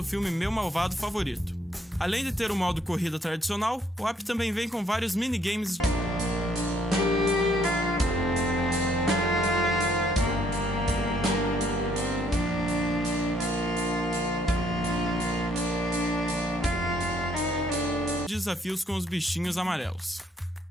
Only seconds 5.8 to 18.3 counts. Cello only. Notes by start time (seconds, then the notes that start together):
5.87 D4
6.93 G4
7.64 F4
8.00 C4
9.09 F4
10.20 A#3
11.95 C4
12.31 D4
13.39 F4
14.47 F4
15.53 D4
16.63 F4
17.34 D#4
17.69 D4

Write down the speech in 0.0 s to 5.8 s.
filme Meu Malvado Favorito. Além de ter o modo corrida tradicional, o app também vem com vários minigames e